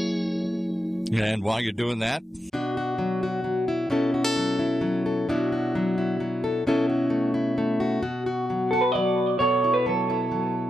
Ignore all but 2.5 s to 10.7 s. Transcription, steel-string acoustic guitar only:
\new Staff \with { instrumentName = "Steel-string acoustic guitar" } { \time 3/4 \key b \minor \tempo 4 = 131 << { <d' fis'>8 fis'4 fis'4 e'8 | <cis' e' a'>8 fis'16 a'8. e'4 a'8 | <d' e' fis'>8 fis'4 e'4 a'8 | <cis' e' a'>8 fis'4 e'4 fis'8 |
fis'8 fis'4 fis'4. | a'8 e'4 e'4. | } \\ { b,4 fis4 fis4 | b,4 fis4 fis4 | b,4 fis4 fis4 | b,4 a4 a4 |
b,4 fis4 fis4 | b,4 fis4 fis4 | } >> }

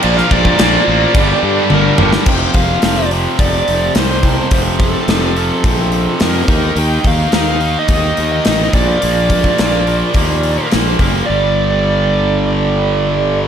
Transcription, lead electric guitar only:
\new Staff \with { instrumentName = "Lead electric guitar" } { \time 4/4 \key f \mixolydian \tempo 4 = 106 << { d''16 f''16 d''2. r8 | r1 | r1 | r1 |
r1 | r1 | } \\ { r2. bes'4 | g''8 f''4 r8 d''4 c''4 | c''8 a'2~ a'8 bes'4 | g''8 f''4~ f''16 ees''4 ees''8. d''8~ |
d''2. r4 | d''1 | } >> }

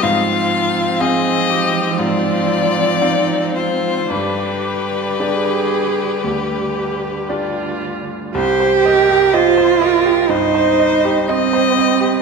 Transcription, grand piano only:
\new Staff \with { instrumentName = "Grand piano" } { \time 4/4 \key c \minor \tempo 4 = 60 aes,4 <c' f' f''>4 aes,4 <c' f' f''>4 | g,4 <d' g' d''>4 d,4 <d' g' d''>4 | c,16 c''16 ees''16 g'16 ees''16 c''16 ees''16 g'16 g,16 c''16 ees''16 g'16 ees''16 c''16 ees''16 g'16 | }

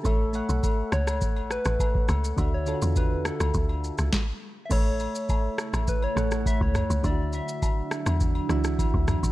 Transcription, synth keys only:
\new Staff \with { instrumentName = "Synth keys" } { \time 4/4 \key a \major \tempo 4 = 103 <a a' cis'' e''>8 <a a' cis'' fis''>4. r2 | <d d' fis' e''>8 <d d' f' fis' a'>4. r2 | <a a' b' cis'' e''>4. r4 <a a' cis'' fis''>4~ <a a' cis'' fis''>16 r16 | <d d' e' fis' e''>4. r4 <e d' fis' e''>4~ <e d' fis' e''>16 r16 | }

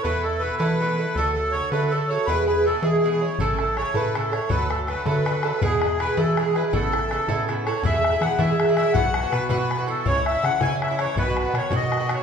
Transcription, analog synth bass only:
\new Staff \with { instrumentName = "Analog synth bass" } { \clef bass \time 6/8 \key a \major \tempo 4. = 108 e,4. e4. | d,4. d4. | e,4. e4. | a,,4. a,4. |
d,4. d4. | e,4. e4. | a,,4. a,4. | \key e \major e,4 e16 r16 e4. |
b,,4 b,16 r16 b,4. | cis,4 cis16 r16 cis4. | b,,4 b,16 r16 b,4. | }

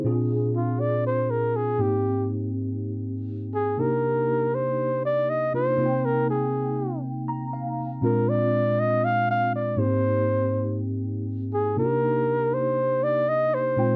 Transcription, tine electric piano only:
\new Staff \with { instrumentName = "Tine electric piano" } { \time 4/4 \key c \minor \tempo 4 = 120 << { r1 | r1 | r1 | r2 r8 bes''8 f''4 |
r1 | r1 | r1 | } \\ { <bes, c' d' f' aes'>2.~ <bes, c' d' f' aes'>8 <aes, bes c' ees' g'>8~ | <aes, bes c' ees' g'>2.~ <aes, bes c' ees' g'>8 <c bes d' ees' g'>8~ | <c bes d' ees' g'>2. <c bes d' ees' f'>8 <c bes c' ees' f' g''>8~ | <c bes c' ees' f' g''>2.~ <c bes c' ees' f' g''>8 r8 |
<bes, aes c' d' f'>2.~ <bes, aes c' d' f'>8 <aes, bes c' ees' g'>8~ | <aes, bes c' ees' g'>2.~ <aes, bes c' ees' g'>8 <c bes d' ees' f' g'>8~ | <c bes d' ees' f' g'>2.~ <c bes d' ees' f' g'>8 <bes, aes c' ees' f' g''>8 | } >> }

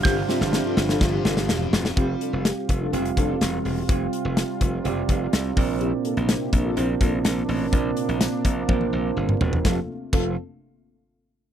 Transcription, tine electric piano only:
<<
  \new Staff \with { instrumentName = "Tine electric piano" } { \time 4/4 \key f \major \tempo 4 = 125 <d' f' g' c'' f''>8 <d' f' g' c'' e''>4.~ <d' f' g' c'' e''>16 r4. r16 | <c' f' g' f''>4.~ <c' f' g' f''>16 r16 <c' f' g' f''>4.~ <c' f' g' f''>16 r16 | <c' f' g' f''>4.~ <c' f' g' f''>16 r16 <c' f' g' d''>4. <c' f' bes' d''>8~ | <c' f' bes' d''>4~ <c' f' bes' d''>16 r8. <c' f' bes' c''>4.~ <c' f' bes' c''>16 r16 |
<c' f' bes' d''>4.~ <c' f' bes' d''>16 r16 <c' f' bes' c''>4.~ <c' f' bes' c''>16 r16 | <c' f' a' f''>8 r8 <c' f' a' f''>8 r2 r8 | }
  \new Staff \with { instrumentName = "Tine electric piano" } { \clef bass \time 4/4 \key f \major g,4. r2 r8 | r1 | r2. r8 bes,8~ | bes,4 r2 r8 bes,8~ |
bes,4 r2. | f,8 r8 f,8 r2 r8 | }
>>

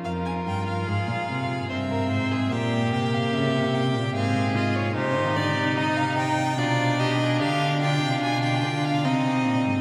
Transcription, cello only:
\new Staff \with { instrumentName = "Cello" } { \clef bass \time 3/4 \key f \minor \tempo 4 = 73 f,8 g,8 aes,16 bes,16 c8 g,8 aes,8 | bes,8 c8 des16 c8 bes,16 aes,4 | c16 ees16 d16 c4~ c16 b,4 | d8 d16 c16 b,8 d8 c8 bes,16 aes,16 | }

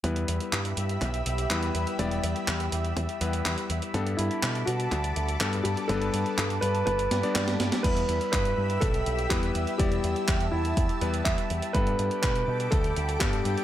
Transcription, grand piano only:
\new Staff \with { instrumentName = "Grand piano" } { \time 4/4 \key e \minor \tempo 4 = 123 r1 | r1 | r8 e'4 fis'2 g'8 | a'4. b'8 b'4 d''4 |
b'4 b'4 a'4 g'4 | g'4. e'4. e''4 | b'4 b'4 a'4 g'4 | }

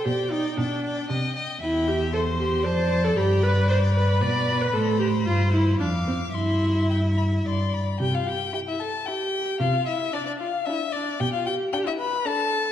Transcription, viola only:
\new Staff \with { instrumentName = "Viola" } { \time 3/4 \key g \minor \tempo 4 = 114 g'8 ees'8 d'4 r4 | \key c \major e'8 g'8 a'8 g'8 c''8. a'16 | g'8 b'8 c''8 b'8 d''8. b'16 | a'8 g'8 f'8 e'8 d'8 c'8 |
e'2 r4 | g'16 f'16 g'8 g'16 e'16 a'8 g'4 | f'8 e'8 d'16 d'16 f'8 e'8 d'8 | g'16 f'16 g'8 g'16 e'16 b'8 a'4 | }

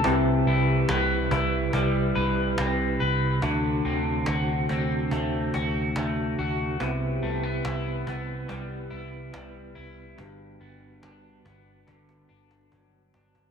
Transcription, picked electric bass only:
\new Staff \with { instrumentName = "Picked electric bass" } { \clef bass \time 4/4 \key c \lydian \tempo 4 = 71 c,8 c,8 c,8 c,8 c,8 c,8 c,8 c,8 | d,8 d,8 d,8 d,8 d,8 d,8 d,8 d,8 | c,8 c,8 c,8 c,8 c,8 c,8 c,8 c,8 | g,,8 g,,8 g,,8 g,,8 g,,8 g,,8 g,,8 g,,8 | }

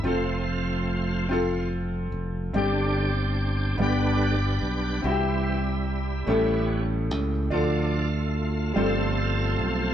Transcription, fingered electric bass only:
\new Staff \with { instrumentName = "Fingered electric bass" } { \clef bass \time 6/8 \key g \mixolydian \tempo 4. = 48 f,,2~ f,,8 f,,8 | g,,4. g,,4 b,,8 | c,4. a,,4 cis,8 | d,4. g,,4 b,,8 | }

